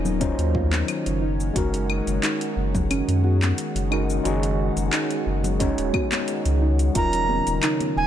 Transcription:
Already playing: D#1 D#3 F#3 A#3 C#4 D#4 F4 G#4 A#4
0.05 high conga, low conga, shaker
0.20 F#3 C#4 D#4 F4 C5, kick, closed hi-hat, shaker
0.38 D#2, closed hi-hat, shaker
0.55 F4, kick, high conga
0.72 clap, high conga, shaker
0.88 closed hi-hat, claves, shaker
1.06 F#1, closed hi-hat, shaker
1.22 D#3 G#3 D#4 F#4
1.40 shaker
1.54 F#1 G#3 C#4 D#4 F#4, kick, closed hi-hat, shaker
1.58 A#4
1.74 closed hi-hat, shaker
1.90 claves
2.07 F#1, closed hi-hat, shaker
2.23 D#4, clap, closed hi-hat, shaker
2.41 closed hi-hat, shaker
2.57 F#1
2.75 kick, high conga, low conga, shaker
2.91 C#4, closed hi-hat, claves, shaker
3.08 F#2, closed hi-hat, shaker
3.24 F#4, high conga
3.42 clap, high conga, shaker
3.58 closed hi-hat, shaker
3.75 F#1, closed hi-hat, shaker
3.91 G#3 C#4 D#4 F#4 A#4, claves
4.10 shaker
4.23 F#1 G#3 C#4 D#4 F#4, closed hi-hat, shaker
4.28 G#4
4.43 closed hi-hat, shaker
4.77 F#1, closed hi-hat, shaker
4.93 D#4, clap, closed hi-hat, claves, shaker
5.11 closed hi-hat, shaker
5.26 F#1
5.44 closed hi-hat, high conga, low conga, shaker
5.59 G#3 C#4 D#4 F#4 C#5, kick, closed hi-hat, shaker
5.78 D#1, closed hi-hat, shaker
5.93 F#4, kick, high conga, claves
6.12 clap, closed hi-hat, high conga, shaker
6.28 closed hi-hat, shaker
6.45 C#2, closed hi-hat, shaker
6.62 D#4
6.79 closed hi-hat, shaker
6.93 D#1 C#3 D#3 F#3 A#3 C#4 D#4 F4 A#5, kick, closed hi-hat, shaker
6.98 A#4
7.13 closed hi-hat, shaker
7.29 high conga
7.47 D#1, closed hi-hat, shaker
7.63 D#4, clap, closed hi-hat, claves, shaker
7.80 closed hi-hat, high conga, shaker
7.97 D#1 G#5

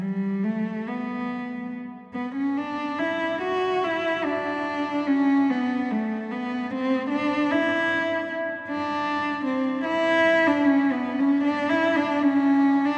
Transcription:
0.02 G3
0.44 A3
0.89 B3
2.13 B3
2.35 C#4
2.57 D4
2.99 E4
3.42 F#4
3.84 E4
4.24 D4
5.07 C#4
5.50 B3
5.91 A3
6.31 B3
6.71 C4
7.10 D4
7.51 E4
8.69 D4
9.46 C4
9.85 E4
10.47 D4
10.65 C#4
10.92 B3
11.19 C#4
11.44 D4
11.70 E4
11.96 D4
12.22 C#4
12.85 D4

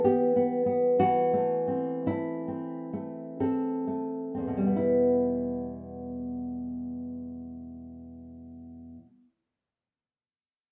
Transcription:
Already playing: E3
0.04 B3 G4
0.36 B3
0.66 B3
0.99 E3 F#4
1.33 A3
1.68 C4
2.06 A3 E4
2.48 C4
2.93 A3
3.40 C4 A4
3.87 A3
4.35 E2 C4
4.47 B2
4.57 G3
4.67 B3
4.76 E4

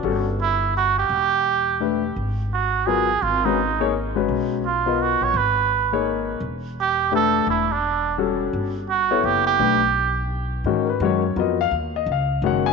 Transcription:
Already playing: C#3 B4 D5
0.03 G1 G3 C#4 F#4 A4
0.42 E4
0.77 F#4
0.99 G4
1.09 E1
1.80 A3 D4 G4 B4
2.16 G#1
2.53 F#4
2.87 F#3 B3 F4 G#4 A#4
3.22 G#1 F4
3.45 G#3 C#4 D#4 F#4 B4
3.80 A#3 D#4 G#4 C#5
4.15 G#3 C#4 F#4 B4
4.28 B1
4.66 F4
4.86 B3 F4 A#4 D#5
5.02 F#4
5.21 A#1 C#5
5.34 G#1 B4
5.92 A#3 D#4 G#4 C#5
6.40 E1
6.81 G4
7.11 A3 D4 G4 B4
7.16 A4
7.47 E1 E4
7.72 D4
8.18 G3 C#4 F#4 A4
8.53 G1
8.90 F#4
9.11 B3 E4 A4 C#5
9.24 F#1 G4
9.47 G4
9.59 B1 A3 D4 G4 B4
10.64 G#2 D#3 G#3 C#4 F#4
10.85 A#4
10.89 B4
11.00 F#2 D#3 G#3 C#4 F#4
11.05 C#5
11.36 F2 F#3 B3 F4 A#4 D#5
11.61 F5
11.71 D#2
11.96 D#5
12.06 C#2
12.12 F5
12.42 F#1 D#3 G#3 C#4 F#4
12.46 F#5
12.66 G#5

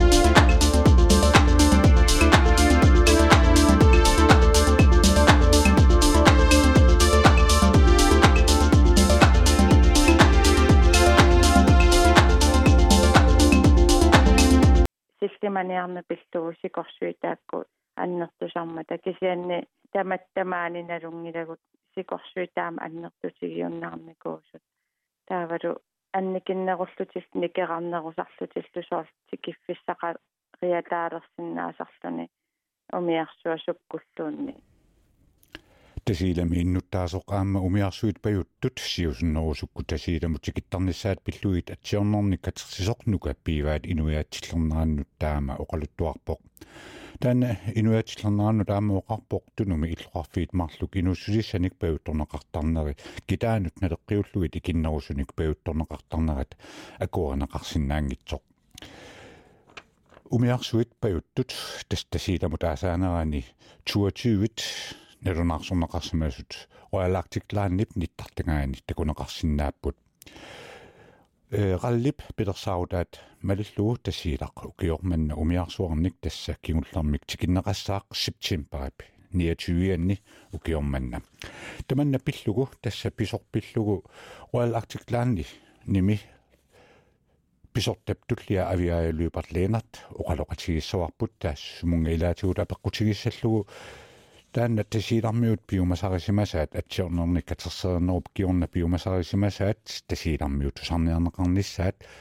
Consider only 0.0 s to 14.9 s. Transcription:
Already playing: D4 F4 A4 C5 D5 G5
0.04 E6
0.12 D1 D4, open hi-hat, shekere
0.24 D2 E4, closed hi-hat, shekere
0.36 D4, kick, clap, closed hi-hat, shekere
0.49 D2 A4, claves, shekere
0.54 A4
0.61 D2 D4, open hi-hat, shekere
0.74 D2 C4, closed hi-hat, shekere
0.85 D4, kick, closed hi-hat, shekere
0.98 D2 F4, shekere
1.10 D2 A4, open hi-hat, low conga, shekere
1.23 D2 D5, open hi-hat, shekere
1.34 D4, kick, clap, closed hi-hat, claves, shekere
1.47 E2 A4, shekere
1.59 D2 D4, open hi-hat, shekere
1.71 D2 C4, closed hi-hat, low conga, shekere
1.84 D4, kick, closed hi-hat, shekere
1.96 D2 F4, shekere
2.08 D1 D4, open hi-hat, shekere
2.21 D2 E4, closed hi-hat, claves, shekere
2.33 D4 F4, kick, clap, closed hi-hat, shekere
2.45 D2 A4, shekere
2.58 D2 D4, open hi-hat, shekere
2.70 D2 C4, closed hi-hat, shekere
2.82 D4, kick, closed hi-hat, shekere
2.95 D2 F4, shekere
3.07 D2 E4 A4, open hi-hat, claves, shekere
3.19 D2 D5, closed hi-hat, shekere
3.31 D4, kick, clap, closed hi-hat, shekere
3.44 E2 A4, shekere
3.56 D2 D4, open hi-hat, shekere
3.69 D2 C4, closed hi-hat, low conga, shekere
3.81 D4 A4, kick, closed hi-hat, shekere
3.93 D2 F4, claves, shekere
4.05 D1 D4, open hi-hat, shekere
4.18 D2 E4, closed hi-hat, shekere
4.30 D4, kick, clap, closed hi-hat, shekere
4.41 D2 A4, shekere
4.54 D2 D4, open hi-hat, shekere
4.67 D2 C4, closed hi-hat, shekere
4.79 D4, kick, closed hi-hat, claves, shekere
4.92 D2 F4, shekere
5.04 D2 A4, open hi-hat, low conga, shekere
5.16 D2 D5, open hi-hat, shekere
5.28 D4, kick, clap, closed hi-hat, shekere
5.41 E2 A4, shekere
5.53 D2 D4, open hi-hat, shekere
5.65 D2 C4, closed hi-hat, low conga, claves, shekere
5.77 D4, kick, closed hi-hat, shekere
5.90 D2 F4, shekere
6.02 D1 D4, open hi-hat, shekere
6.14 D2 E4, closed hi-hat, shekere
6.26 D4 C5, kick, clap, closed hi-hat, shekere
6.39 D2 A4, shekere
6.51 D2 D4, open hi-hat, claves, shekere
6.63 D2 C4, closed hi-hat, shekere
6.75 D4, kick, closed hi-hat, shekere
6.88 D2 F4, shekere
7.00 D2 F4 D5, open hi-hat, shekere
7.13 D2 A4, closed hi-hat, shekere
7.25 D4, kick, clap, closed hi-hat, shekere
7.37 D2 A4, claves, shekere
7.49 D2 D5, open hi-hat, shekere
7.62 D2 F5, closed hi-hat, low conga, shekere
7.74 C4 D4 F4 G4, kick, closed hi-hat, shekere
7.87 D2 F4, shekere
7.99 D1 D4, open hi-hat, shekere
8.11 D2 E4, closed hi-hat, shekere
8.23 D4 C5, kick, clap, closed hi-hat, shekere
8.36 D2 A4, claves, shekere
8.48 D2 D4, open hi-hat, shekere
8.60 D2 C4, closed hi-hat, shekere
8.72 D4, kick, closed hi-hat, shekere
8.85 D2 F4 G5, shekere
8.97 D2 A4, open hi-hat, low conga, shekere
9.10 D2 D5, open hi-hat, shekere
9.22 D4, kick, clap, closed hi-hat, claves, shekere
9.34 E2 A4, shekere
9.46 D2 D4, open hi-hat, shekere
9.59 D2 C4, closed hi-hat, low conga, shekere
9.71 D4, kick, closed hi-hat, shekere
9.83 D2 F4, shekere
9.95 D1 D4, open hi-hat, shekere
10.08 D2 E4, closed hi-hat, claves, shekere
10.20 D4 G4, kick, clap, closed hi-hat, shekere
10.32 D2 A4, shekere
10.44 D2 D4, open hi-hat, shekere
10.57 D2 C4, closed hi-hat, shekere
10.69 D4, kick, closed hi-hat, shekere
10.82 D2 F4, shekere
10.93 D2 F4 A4, open hi-hat, claves, shekere
11.06 D2 D5, closed hi-hat, shekere
11.18 D4, kick, clap, closed hi-hat, shekere
11.31 E2 A4, shekere
11.43 D2 D4, open hi-hat, shekere
11.55 D2 C4, closed hi-hat, low conga, shekere
11.67 D4 F4, kick, closed hi-hat, shekere
11.80 D2 F4, claves, shekere
11.91 D1 D4, open hi-hat, shekere
12.05 D2 E4, closed hi-hat, shekere
12.17 D4, kick, clap, closed hi-hat, shekere
12.29 D2 A4, shekere
12.41 D2 D4, open hi-hat, shekere
12.54 D2 C4, closed hi-hat, shekere
12.66 D4, kick, closed hi-hat, claves, shekere
12.78 D2 F4, shekere
12.90 D2 A4, open hi-hat, low conga, shekere
13.03 D2 D5, open hi-hat, shekere
13.15 D4, kick, clap, closed hi-hat, shekere
13.28 E2 A4, shekere
13.39 D2 D4, open hi-hat, shekere
13.52 D2 C4, closed hi-hat, low conga, claves, shekere
13.64 D4, kick, closed hi-hat, shekere
13.77 D2 F4, shekere
13.89 D1 D4, open hi-hat, shekere
14.01 D2 E4, closed hi-hat, shekere
14.13 C4 D4, kick, clap, closed hi-hat, shekere
14.26 D2 A4, low conga, shekere
14.38 D2 D4, open hi-hat, claves, shekere
14.51 D2 C4, closed hi-hat, shekere
14.63 D4, kick, closed hi-hat, shekere
14.75 D2 F4, shekere

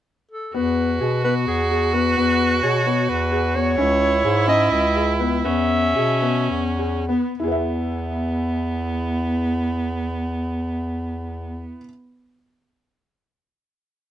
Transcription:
0.31 A4
0.54 E2 B3 F#4 B4
1.01 B2 G#4
1.24 B3 B4
1.47 E2 G#4
1.71 G#4
1.94 B3 B4
2.17 E2 B3
2.63 B2 G#4 C#5
2.86 B3
3.09 E2 B4
3.32 G#4
3.55 B3 C#5
3.78 C#2 C#4 E4
4.24 G#2 G#4
4.48 C#4 D#5
4.71 C#2 D#5
4.95 G#4
5.20 B3
5.44 E2 B3 C#4 E5
5.96 B2 G#4
6.22 B3
6.50 E2
6.79 G#4
7.09 B3
7.40 E2 B3 E4 G#4
7.48 B4
7.52 E5

